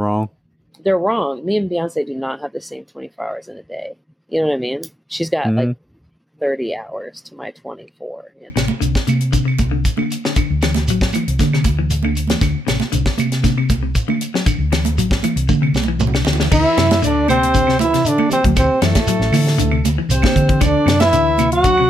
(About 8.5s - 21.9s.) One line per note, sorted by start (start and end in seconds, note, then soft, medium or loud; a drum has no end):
8.56 8.68 A1 medium
8.56 8.74 C3 medium
8.56 snare medium
8.56 closed hi-hat soft
8.56 claves medium
8.56 shekere soft
8.68 high conga medium
8.80 8.94 C2 medium
8.80 8.99 D3 medium
8.80 closed hi-hat medium
8.80 shekere medium
8.95 kick medium
8.95 snare medium
9.07 9.25 C3 medium
9.07 9.61 C3 medium
9.07 closed hi-hat soft
9.07 high conga medium
9.07 claves medium
9.07 shekere soft
9.21 closed hi-hat soft
9.32 9.42 D3 medium
9.32 kick medium
9.32 closed hi-hat medium
9.32 shekere medium
9.45 9.64 C3 medium
9.45 claves medium
9.58 9.82 C2 medium
9.58 kick medium
9.58 closed hi-hat soft
9.58 high conga medium
9.58 shekere soft
9.71 9.90 D3 medium
9.85 kick medium
9.85 closed hi-hat medium
9.85 shekere medium
9.97 10.16 D3 medium
9.97 high conga medium
9.97 claves medium
10.11 closed hi-hat soft
10.11 shekere soft
10.25 10.34 D3 medium
10.25 snare medium
10.36 10.55 D3 medium
10.36 kick medium
10.36 closed hi-hat medium
10.36 claves medium
10.36 shekere medium
10.50 10.89 D2 medium
10.61 10.80 E3 medium
10.61 snare medium
10.61 closed hi-hat soft
10.61 claves medium
10.61 shekere soft
10.74 snare soft
10.74 closed hi-hat medium
10.74 high conga medium
10.88 11.11 A1 medium
10.88 11.07 F#3 medium
10.88 closed hi-hat medium
10.88 shekere medium
11.01 kick medium
11.01 snare medium
11.13 11.33 E3 medium
11.13 closed hi-hat soft
11.13 high conga medium
11.13 claves medium
11.13 shekere soft
11.28 11.38 C2 medium
11.28 closed hi-hat soft
11.39 11.62 D3 medium
11.39 11.49 D3 medium
11.39 kick medium
11.39 snare soft
11.39 closed hi-hat medium
11.39 high conga medium
11.39 shekere medium
11.53 11.71 C3 medium
11.53 snare soft
11.53 claves medium
11.64 12.34 D2 medium
11.64 kick medium
11.64 closed hi-hat soft
11.64 high conga medium
11.64 shekere soft
11.79 11.96 E3 medium
11.90 closed hi-hat medium
11.90 shekere medium
12.03 12.22 D3 medium
12.03 high conga medium
12.03 claves medium
12.16 closed hi-hat soft
12.16 shekere soft
12.27 12.39 E3 medium
12.27 snare medium
12.27 closed hi-hat soft
12.27 high conga medium
12.41 12.53 D2 medium
12.41 12.59 D3 medium
12.41 kick medium
12.41 snare soft
12.41 closed hi-hat medium
12.41 claves medium
12.41 shekere medium
12.67 12.79 A1 medium
12.67 12.85 C3 medium
12.67 snare medium
12.67 closed hi-hat soft
12.67 claves medium
12.67 shekere soft
12.80 snare soft
12.80 high conga medium
12.92 13.05 C2 medium
12.92 13.10 D3 medium
12.92 closed hi-hat medium
12.92 shekere medium
13.06 kick medium
13.06 snare medium
13.18 13.36 C3 medium
13.18 13.71 C3 medium
13.18 closed hi-hat soft
13.18 high conga medium
13.18 claves medium
13.18 shekere soft
13.32 snare soft
13.32 closed hi-hat soft
13.43 13.53 D3 medium
13.43 kick medium
13.43 snare soft
13.43 closed hi-hat medium
13.43 high conga medium
13.43 shekere medium
13.58 13.75 C3 medium
13.58 claves medium
13.69 13.93 C2 medium
13.69 kick medium
13.69 closed hi-hat medium
13.69 high conga medium
13.69 shekere soft
13.83 14.01 C3 medium
13.95 kick medium
13.95 closed hi-hat medium
13.95 shekere medium
14.08 14.26 D3 medium
14.08 high conga medium
14.08 claves medium
14.21 closed hi-hat soft
14.21 shekere soft
14.34 14.43 F#3 medium
14.34 snare medium
14.46 14.64 D3 medium
14.46 kick medium
14.46 closed hi-hat medium
14.46 claves medium
14.46 shekere medium
14.58 14.98 D2 medium
14.72 14.90 E3 medium
14.72 snare medium
14.72 closed hi-hat medium
14.72 claves medium
14.72 shekere soft
14.85 closed hi-hat medium
14.85 high conga loud
14.98 15.21 A1 medium
14.98 15.16 F#3 medium
14.98 closed hi-hat medium
14.98 shekere medium
15.11 kick medium
15.11 snare medium
15.23 15.42 E3 medium
15.23 closed hi-hat medium
15.23 high conga medium
15.23 claves medium
15.23 shekere soft
15.36 15.47 C2 medium
15.36 closed hi-hat medium
15.49 15.58 D3 medium
15.49 15.72 D3 medium
15.49 kick medium
15.49 high tom soft
15.49 high conga medium
15.49 shekere medium
15.62 15.80 C3 medium
15.62 claves medium
15.73 15.97 B1 medium
15.73 snare medium
15.73 high conga medium
15.73 shekere soft
15.83 high conga medium
15.88 16.06 E3 medium
15.99 16.23 C2 medium
15.99 mid tom medium
15.99 high conga medium
15.99 shekere medium
16.07 low conga medium
16.14 16.32 D3 medium
16.14 snare medium
16.14 claves medium
16.25 16.49 D2 medium
16.25 snare medium
16.25 low conga medium
16.25 shekere soft
16.33 low conga medium
16.40 16.49 E3 medium
16.40 snare medium
16.40 low conga medium
16.51 16.64 D2 medium
16.51 16.69 D3 medium
16.51 17.00 E3 medium
16.51 17.00 E4 loud
16.51 17.00 E5 medium
16.51 kick medium
16.51 crash medium
16.51 low conga medium
16.51 claves medium
16.51 shekere medium
16.77 17.03 F#2 medium
16.77 16.95 C3 medium
16.77 snare medium
16.77 closed hi-hat medium
16.77 claves medium
16.77 shekere soft
16.91 snare medium
16.91 closed hi-hat medium
16.91 high conga medium
17.02 17.95 D2 medium
17.02 17.20 D3 medium
17.02 17.27 D3 medium
17.02 17.28 D4 medium
17.02 17.28 D5 medium
17.02 closed hi-hat medium
17.02 shekere medium
17.28 17.76 C3 medium
17.28 17.46 C3 medium
17.28 17.77 C4 loud
17.28 17.76 C5 medium
17.28 closed hi-hat soft
17.28 high conga medium
17.28 claves medium
17.28 shekere soft
17.43 closed hi-hat medium
17.54 17.64 D3 medium
17.54 kick medium
17.54 closed hi-hat medium
17.54 shekere medium
17.67 17.86 C3 medium
17.67 snare soft
17.67 claves medium
17.79 18.06 E3 medium
17.79 18.09 E4 medium
17.79 18.10 E5 medium
17.79 closed hi-hat medium
17.79 high conga medium
17.79 shekere soft
17.94 18.11 C3 medium
17.94 snare soft
17.94 closed hi-hat soft
18.04 18.28 D3 medium
18.04 18.32 D4 medium
18.04 closed hi-hat medium
18.04 shekere medium
18.09 18.33 D5 medium
18.18 18.37 D3 medium
18.18 high conga medium
18.18 claves medium
18.29 18.41 C3 medium
18.29 18.44 C4 medium
18.29 closed hi-hat medium
18.29 low conga medium
18.29 shekere soft
18.34 18.45 C5 medium
18.44 18.67 D2 medium
18.44 18.53 F#3 medium
18.44 kick medium
18.44 closed hi-hat medium
18.44 high conga medium
18.53 18.78 C3 medium
18.53 kick medium
18.53 closed hi-hat medium
18.53 claves medium
18.53 shekere medium
18.57 18.81 C4 medium
18.57 18.81 C5 medium
18.57 muted clean electric guitar stroke medium
18.57 low conga medium
18.82 18.94 F#2 medium
18.82 19.81 A2 medium
18.82 19.00 E3 medium
18.82 19.81 A3 medium
18.82 19.82 A4 medium
18.82 snare medium
18.82 closed hi-hat medium
18.82 claves medium
18.82 shekere soft
18.95 kick medium
18.95 snare medium
18.95 closed hi-hat medium
18.95 high conga medium
19.07 19.26 F#3 medium
19.07 muted fingered electric bass stroke soft
19.07 closed hi-hat medium
19.07 shekere medium
19.20 19.31 A1 medium
19.20 snare soft
19.32 19.59 D3 medium
19.32 19.51 E3 medium
19.32 open hi-hat medium
19.32 high conga medium
19.32 claves medium
19.32 shekere soft
19.47 snare soft
19.58 19.81 D2 medium
19.58 19.68 D3 medium
19.58 closed hi-hat medium
19.58 shekere medium
19.71 19.90 C3 medium
19.71 claves medium
19.84 19.96 D2 medium
19.84 closed hi-hat medium
19.84 high conga medium
19.84 shekere soft
19.98 20.16 E3 medium
20.09 20.21 C2 medium
20.09 20.64 C3 medium
20.09 20.66 C4 medium
20.09 20.62 C5 medium
20.09 closed hi-hat medium
20.09 shekere medium
20.22 20.41 D3 medium
20.22 kick medium
20.22 snare medium
20.22 high conga medium
20.22 claves medium
20.36 20.59 D3 loud
20.36 kick medium
20.36 closed hi-hat soft
20.36 low conga medium
20.36 shekere soft
20.49 20.58 E3 medium
20.49 kick medium
20.49 closed hi-hat soft
20.61 20.73 D2 medium
20.61 20.79 D3 medium
20.61 21.00 D3 medium
20.61 21.01 D4 loud
20.61 20.99 D5 medium
20.61 kick medium
20.61 closed hi-hat medium
20.61 low conga medium
20.61 claves medium
20.61 shekere medium
20.86 21.11 F#2 medium
20.86 21.04 C3 medium
20.86 snare medium
20.86 closed hi-hat medium
20.86 claves medium
20.86 shekere soft
21.00 21.48 E3 medium
21.00 21.49 E4 loud
21.00 21.48 E5 medium
21.00 snare medium
21.00 closed hi-hat soft
21.00 high conga loud
21.11 21.89 D2 medium
21.11 21.31 D3 medium
21.11 closed hi-hat medium
21.11 shekere medium
21.38 21.57 C3 medium
21.38 closed hi-hat medium
21.38 high conga medium
21.38 claves medium
21.38 shekere soft
21.52 21.89 F#3 medium
21.52 21.89 F#4 loud
21.52 21.89 F#5 medium
21.52 closed hi-hat medium
21.64 21.74 D3 medium
21.64 kick medium
21.64 closed hi-hat medium
21.64 shekere medium
21.78 21.89 C3 medium
21.78 claves medium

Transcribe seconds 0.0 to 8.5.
wrong. They're wrong. Me and Beyonce do not have the same twenty four hours in a day. You know what I mean? She's got Mhm. like thirty hours to my twenty four. You